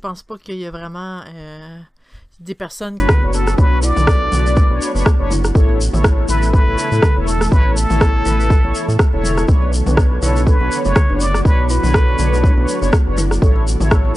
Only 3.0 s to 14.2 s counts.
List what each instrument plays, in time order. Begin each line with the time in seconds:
Already playing: ambient pad F#3 B3 D4 F#4, muted trumpet B4
3.00 analog polysynth D4 B4 C#5
3.09 kick, cross-stick, mid tom, shaker
3.23 analog synth bass F#1, kalimba B3, analog polysynth D4 B4 C#5
3.33 muted trumpet A4, shaker
3.47 kalimba B3, cross-stick, shaker
3.58 analog synth bass B1, kalimba B3, analog polysynth D4 B4 C#5, muted trumpet B4, kick, shaker
3.82 kalimba E4, muted trumpet D5, shaker
3.96 analog synth bass B1, analog polysynth D4 B4 D5, mid tom, shaker
4.07 kalimba A4, kick, cross-stick, shaker
4.21 kalimba B3
4.32 analog synth bass B1, analog polysynth D4 B4 D5, mid tom, shaker
4.46 kalimba A3, shaker
4.56 kick, shaker
4.70 analog synth bass B1, kalimba B3, analog polysynth D4 B4 C#5
4.82 shaker
4.95 analog synth bass F#1, kalimba B3, analog polysynth D4 B4 C#5, shaker
5.06 kalimba B3, kick, cross-stick, shaker
5.19 analog synth bass F#1, analog polysynth D4 B4 C#5
5.30 kalimba E4, mid tom, shaker
5.44 cross-stick, shaker
5.55 analog synth bass A1, ambient pad C#3 E3 A3 E4 A4, analog polysynth E4 A4 C#5, kalimba A4, kick, shaker
5.69 kalimba B3
5.81 shaker
5.93 analog synth bass A1, kalimba A3, analog polysynth E4 A4 C#5, mid tom, shaker
6.04 kick, cross-stick, shaker
6.18 kalimba B3
6.28 analog synth bass A1, analog polysynth E4 A4 B4, muted trumpet B4, mid tom, shaker
6.43 kalimba B3, shaker
6.53 kalimba B3, muted trumpet B4, kick, shaker
6.67 analog synth bass A1, analog polysynth E4 A4 C#5
6.78 kalimba E4, shaker
6.91 analog synth bass A2, analog polysynth E4 A4 B4, shaker
7.02 kalimba A4, kick, cross-stick, mid tom, shaker
7.16 analog synth bass E1, kalimba B3, analog polysynth E4 A4 C#5
7.27 muted trumpet A4, shaker
7.41 kalimba A3, cross-stick, shaker
7.52 analog synth bass A1, analog polysynth E4 A4 C#5, muted trumpet B4, kick, shaker
7.66 kalimba B3
7.76 muted trumpet A4, shaker
7.90 analog synth bass A1, kalimba B3, analog polysynth E4 A4 C#5, mid tom, shaker
8.01 kalimba B3, kick, cross-stick, shaker
8.25 analog synth bass A1, analog polysynth E4 A4 B4, kalimba E4, mid tom, shaker
8.40 shaker
8.50 kalimba A4, kick, shaker
8.64 analog synth bass A1, kalimba B3, analog polysynth E4 A4 C#5
8.75 shaker
8.88 analog synth bass A2, kalimba A3, shaker
8.99 kick, cross-stick, shaker
9.13 analog synth bass E1, kalimba B3, analog polysynth E4 A4 C#5
9.24 mid tom, shaker
9.38 kalimba B3, cross-stick, shaker
9.48 analog synth bass B1, ambient pad D3 F#3 B3 F#4 C#5, analog polysynth D4 B4 C#5, kick, shaker
9.62 kalimba B3
9.73 shaker
9.86 analog synth bass B1, kalimba B3, analog polysynth D4 B4 C#5, mid tom, shaker
9.97 kalimba B3, kick, cross-stick, shaker
10.22 analog synth bass B1, analog polysynth D4 B4 C#5, kalimba E4, muted trumpet A4, mid tom, shaker
10.36 shaker
10.47 kalimba A4, muted trumpet B4, kick, shaker
10.60 analog synth bass B1, kalimba B3, analog polysynth D4 B4 C#5
10.72 shaker
10.85 analog synth bass F#1, kalimba A3, analog polysynth D4 B4 C#5, muted trumpet C#5, shaker
10.96 kick, cross-stick, mid tom, shaker
11.10 analog synth bass F#1, kalimba B3, analog polysynth D4 B4 C#5
11.20 muted trumpet D5, shaker
11.34 kalimba B3, cross-stick, shaker
11.45 analog synth bass B1, kalimba B3, analog polysynth D4 B4 C#5, ambient pad D4, muted trumpet B4, kick, shaker
11.70 kalimba E4, muted trumpet B4, shaker
11.83 analog synth bass B1, analog polysynth D4 B4 C#5, mid tom, shaker
11.94 kalimba A4, kick, cross-stick, shaker
12.09 kalimba B3
12.19 analog synth bass B1, analog polysynth D4 B4 C#5, mid tom, shaker
12.33 kalimba A3, shaker
12.44 kick, shaker
12.57 analog synth bass B1, kalimba B3, analog polysynth D4 B4 C#5
12.68 shaker
12.82 analog synth bass F#1, kalimba B3, analog polysynth D4 B4 C#5, shaker
12.93 kalimba B3, kick, cross-stick, shaker
13.06 analog synth bass F#1, analog polysynth D4 B4 C#5
13.17 kalimba E4, mid tom, shaker
13.31 cross-stick, shaker
13.42 analog synth bass A1, ambient pad E3 A3 E4 A4, analog polysynth E4 A4 C#5, kalimba A4, kick, shaker
13.56 kalimba B3
13.68 shaker
13.80 analog synth bass A1, kalimba A3, analog polysynth E4 A4 C#5, mid tom, shaker
13.91 kick, cross-stick, shaker
14.05 kalimba B3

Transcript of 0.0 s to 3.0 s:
pense pas qu'il y a vraiment euh, des personnes